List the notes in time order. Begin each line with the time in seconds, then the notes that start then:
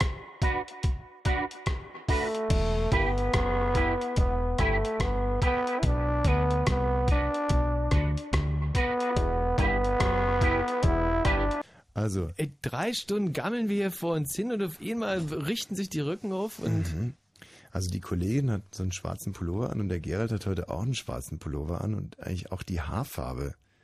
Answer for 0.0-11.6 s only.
0.00 kick, cross-stick, closed hi-hat
0.42 D4 F#4 B4, kick, closed hi-hat
0.68 closed hi-hat
0.83 kick, closed hi-hat
1.25 D4 F#4 B4, kick, closed hi-hat
1.51 closed hi-hat
1.66 kick, cross-stick, closed hi-hat
2.08 A3 D4 F#4 B4, kick, open hi-hat
2.34 muted clean electric guitar stroke, closed hi-hat
2.50 E1, kick, closed hi-hat, crash
2.92 G1 B3 E4 G4 B4, kick, closed hi-hat
3.18 closed hi-hat
3.33 F#1, kick, cross-stick, closed hi-hat
3.75 E4 G4 B4, kick, closed hi-hat
4.01 closed hi-hat
4.16 E1 B3, kick, closed hi-hat
4.58 G1 A3 E4 G4 B4, kick, cross-stick, closed hi-hat
4.84 muted clean electric guitar stroke, closed hi-hat
5.00 G1 B3, kick, cross-stick, closed hi-hat
5.41 B3 E4 G4 B4, kick, closed hi-hat
5.67 E4 G4 B4, closed hi-hat
5.80 B1 E4, kick, closed hi-hat
5.86 D4
6.24 D2 B3 D4 F#4 B4, kick, closed hi-hat
6.51 closed hi-hat
6.67 C2 B3, kick, cross-stick, closed hi-hat
7.08 D4 F#4 B4, kick, closed hi-hat
7.34 closed hi-hat
7.49 B1, kick, closed hi-hat
7.91 D2 D4 F#4 B4, kick, cross-stick, closed hi-hat
8.17 closed hi-hat
8.33 D2, kick, cross-stick, closed hi-hat
8.74 B3 D4 F#4 B4, kick, closed hi-hat
9.00 D4 F#4 B4, closed hi-hat
9.17 E1 E2, kick, closed hi-hat
9.58 G1 G2 B3 E4 G4 B4, kick, closed hi-hat
9.84 closed hi-hat
10.00 F#1 F#2, kick, cross-stick, closed hi-hat
10.41 E4 G4 B4, kick, closed hi-hat
10.68 closed hi-hat
10.83 E1 E2 E4, kick, closed hi-hat
11.09 muted clean electric guitar stroke
11.24 G1 G2 D4 E4 G4 B4, kick, cross-stick, closed hi-hat
11.51 closed hi-hat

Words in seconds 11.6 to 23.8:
Also. Ey, drei Stunden gammeln wir hier vor uns hin und auf einmal richten sich die Rücken auf und... Mhm. Also die Kollegin hat so einen schwarzen Pullover an und der Gerald hat heute auch einen schwarzen Pullover an und eigentlich auch die Haarfarbe.